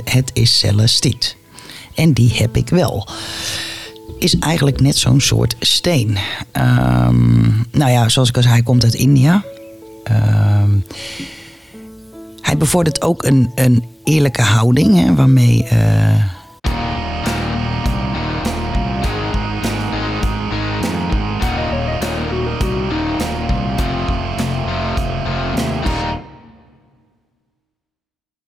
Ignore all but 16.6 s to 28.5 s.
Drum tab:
CC |----------------|----------------|----------------|--------------x-|
HH |x---x---x---x---|x---x---x---x---|x---x---x---x---|x---x---x---x---|
SD |----o-------o---|----oo------o---|----o-------o---|----o-------o---|
BD |o-------o-----o-|o-o-----o-----o-|o-------o-----o-|o-o-----o-----o-|

CC |----------------|
HH |----------------|
SD |----------------|
BD |----------------|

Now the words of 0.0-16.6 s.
Het is celestiet. En die heb ik wel. Is eigenlijk net zo'n soort steen. Um, nou ja, zoals ik al zei, hij komt uit India. Um, Hij bevordert ook een, een eerlijke houding, hè, waarmee eh,